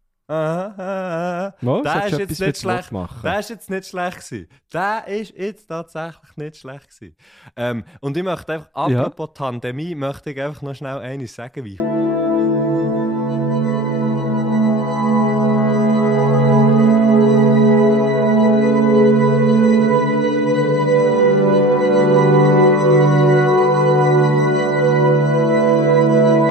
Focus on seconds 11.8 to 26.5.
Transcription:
11.80 12.47 D3 medium
11.80 12.47 A3 medium
11.80 19.64 A3 medium
11.80 13.76 E4 medium
11.80 26.50 B4 medium
11.80 12.47 A5 medium
12.47 19.63 C#3 medium
12.47 26.50 B4 medium
12.47 26.50 B5 medium
13.99 19.63 G#4 medium
19.62 26.50 D3 medium
20.47 23.21 G3 medium
21.04 24.64 F#4 medium
23.71 26.50 A3 medium
24.73 26.50 E4 medium

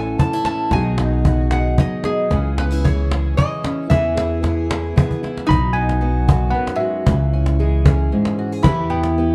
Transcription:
0.00 0.15 A1 medium
0.00 0.69 A2 medium
0.00 0.18 E3 medium
0.00 0.71 E3 medium
0.00 0.18 C#4 medium
0.00 0.44 C#4 medium
0.00 0.19 E4 medium
0.00 0.69 A4 medium
0.00 0.72 A4 medium
0.00 0.19 G#5 medium
0.18 0.72 E3 medium
0.18 0.77 A3 medium
0.18 0.33 C#4 medium
0.18 0.45 A5 loud
0.18 cajon bass medium
0.33 0.73 E4 soft
0.45 0.77 C#4 medium
0.45 0.69 C#4 soft
0.45 0.72 A5 medium
0.45 cajon slap medium
0.71 1.74 B1 medium
0.71 2.31 B2 medium
0.71 2.30 D#3 medium
0.71 1.24 F#3 medium
0.71 2.04 B3 medium
0.71 0.98 D#4 medium
0.71 1.24 F#4 medium
0.71 1.51 G#5 loud
0.71 cajon bass medium
0.71 cajon slap soft
0.76 1.53 G#4 medium
0.98 1.50 D#4 medium
0.98 1.78 D#4 medium
0.98 cajon slap medium
1.25 1.77 F#3 medium
1.25 2.31 F#4 medium
1.25 cajon bass medium
1.51 2.03 D#4 medium
1.51 3.11 G#4 medium
1.51 1.77 F#5 medium
1.51 cajon slap medium
1.78 2.28 F#3 medium
1.78 3.37 G#3 medium
1.78 2.29 D#4 medium
1.78 2.06 D#5 medium
1.78 cajon bass medium
2.04 2.28 B3 medium
2.04 2.36 D#4 medium
2.04 2.59 G#4 medium
2.04 cajon slap medium
2.30 3.33 C#2 loud
2.30 2.84 C#3 medium
2.30 3.89 E3 medium
2.30 2.58 C#4 medium
2.30 2.84 G#4 medium
2.30 cajon bass medium
2.30 cajon slap soft
2.58 2.71 B3 medium
2.58 2.72 C#4 medium
2.58 2.85 B4 medium
2.58 cajon slap medium
2.71 3.10 C#4 soft
2.71 3.37 E4 soft
2.84 3.36 E3 medium
2.84 3.90 G#4 medium
2.84 3.39 C#5 medium
2.84 cajon bass medium
3.11 3.62 C#4 medium
3.11 3.87 G#4 medium
3.11 cajon slap medium
3.37 3.89 E3 medium
3.37 3.95 G#3 medium
3.37 3.87 E4 medium
3.37 3.87 D#5 medium
3.37 cajon bass medium
3.63 3.95 C#4 medium
3.63 3.88 C#4 medium
3.63 cajon slap medium
3.90 4.92 E2 loud
3.90 5.49 E3 medium
3.90 5.48 E3 medium
3.90 4.42 B3 medium
3.90 5.22 E4 medium
3.90 4.42 G#4 medium
3.90 4.16 G#4 medium
3.90 5.18 E5 medium
3.90 cajon bass medium
4.17 4.69 E4 medium
4.17 4.69 G#4 medium
4.17 cajon slap medium
4.43 4.95 B3 medium
4.43 5.54 G#4 medium
4.43 cajon bass medium
4.43 cajon slap soft
4.57 cajon slap soft
4.70 5.22 E4 medium
4.70 4.96 G#4 medium
4.70 cajon slap medium
4.96 5.46 B3 medium
4.96 5.54 B3 medium
4.96 5.46 G#4 medium
4.96 cajon bass loud
5.11 cajon bass medium
5.23 5.46 E4 medium
5.23 5.55 E4 medium
5.23 cajon slap medium
5.37 cajon slap medium
5.46 6.51 B1 loud
5.46 6.54 B2 medium
5.46 7.06 F#3 medium
5.46 5.72 D#4 loud
5.46 5.76 B5 loud
5.51 cajon bass medium
5.64 cajon slap soft
5.73 6.49 B3 medium
5.73 7.13 D#4 medium
5.73 6.56 G#5 loud
5.89 cajon slap medium
6.01 7.04 F#3 medium
6.01 6.53 B3 medium
6.01 7.07 F#4 medium
6.28 7.04 B3 medium
6.28 6.79 F#4 medium
6.28 cajon bass loud
6.50 7.07 F#2 medium
6.50 6.75 B3 medium
6.50 6.80 F#5 loud
6.55 7.13 B3 medium
6.67 cajon slap medium
6.75 8.33 G#3 medium
6.75 8.33 E5 medium
6.80 7.12 F#4 medium
7.06 8.09 C#2 loud
7.06 7.59 C#3 medium
7.06 8.65 E3 medium
7.06 cajon bass loud
7.19 cajon slap soft
7.33 8.71 C#4 medium
7.46 cajon slap medium
7.59 8.65 E3 medium
7.59 8.11 G#3 medium
7.59 8.62 G#4 medium
7.86 8.63 C#4 medium
7.86 8.38 G#4 medium
7.86 cajon bass loud
8.12 8.62 G#2 medium
8.12 8.71 G#3 medium
8.25 cajon slap medium
8.39 8.52 F#4 medium
8.52 8.71 G#4 medium
8.63 9.35 E2 loud
8.63 9.35 E3 medium
8.63 9.18 B3 medium
8.63 8.89 E4 medium
8.63 9.35 E4 medium
8.63 8.92 B5 medium
8.63 cajon bass loud
8.67 9.18 G4 medium
8.77 cajon slap soft
8.90 9.35 B3 medium
8.90 9.35 E4 medium
8.90 9.35 G5 medium
9.03 cajon slap medium
9.18 9.35 B3 medium
9.18 9.35 G4 medium

